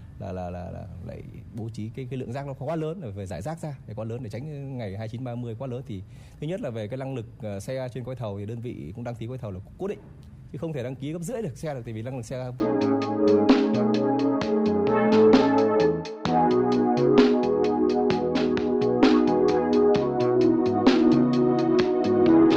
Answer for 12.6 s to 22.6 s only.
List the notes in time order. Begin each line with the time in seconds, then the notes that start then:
Already playing: B1 A3 C#4 D#4 G#4
12.81 A2, closed hi-hat
13.02 closed hi-hat
13.27 G#2, closed hi-hat
13.49 snare, closed hi-hat
13.73 B2, closed hi-hat
13.94 closed hi-hat
14.19 closed hi-hat
14.41 muted fretless electric bass stroke, kick, closed hi-hat
14.66 F#2, closed hi-hat
14.86 B1 A3 C#4 D#4 A4, kick
15.12 A1, snare, closed hi-hat
15.33 snare, closed hi-hat
15.58 closed hi-hat
15.80 E2, closed hi-hat
16.05 closed hi-hat
16.24 E2 B3 D#4 F#4 G#4, kick, closed hi-hat
16.51 B1, closed hi-hat
16.72 closed hi-hat
16.97 C#3, closed hi-hat
17.18 snare, closed hi-hat
17.43 E1, closed hi-hat
17.64 closed hi-hat
17.89 closed hi-hat
18.10 E1, kick, closed hi-hat
18.35 snare, closed hi-hat
18.57 kick
18.81 B1, closed hi-hat
19.02 B3 D#4 F#4 G#4, snare, closed hi-hat
19.27 E1, closed hi-hat
19.48 B3 D#4 F#4 G#4, kick, closed hi-hat
19.73 closed hi-hat
19.93 C#2 E3 B3 D#4 E4 F#4 D#5, kick, closed hi-hat
20.20 B2, closed hi-hat
20.41 closed hi-hat
20.66 G#2, closed hi-hat
20.87 snare, closed hi-hat
21.12 C#3, closed hi-hat
21.33 closed hi-hat
21.59 closed hi-hat
21.79 muted fretless electric bass stroke, kick, closed hi-hat
22.04 G#2, closed hi-hat
22.24 C#2 B3 D#4 E4 G#4, kick
22.50 B1, snare, closed hi-hat